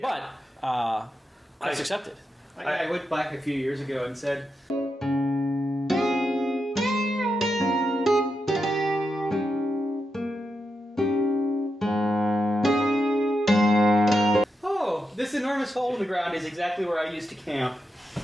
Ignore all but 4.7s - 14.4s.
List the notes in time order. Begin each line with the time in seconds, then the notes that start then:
Already playing: C#4 E4 G#4
5.01 C#3
5.90 C4 C#4 F4 G#4
6.75 G#3 C5
7.27 A#4
7.41 A#4
7.60 C4 C#4 F4
8.06 G#4
8.47 D#3 G4
8.55 F4
8.63 G4
9.31 C#4 D#4 G4
10.14 A#3
10.97 C#4 D#4 G4
11.81 G#2 G#3
12.63 C#4 D#4 G#4
13.47 G#2 G#3 C5
14.07 C5
14.12 A#4
14.34 D#4 G#4 C5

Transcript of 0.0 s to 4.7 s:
But uh, quest I- accepted. I, I went back a few years ago and said,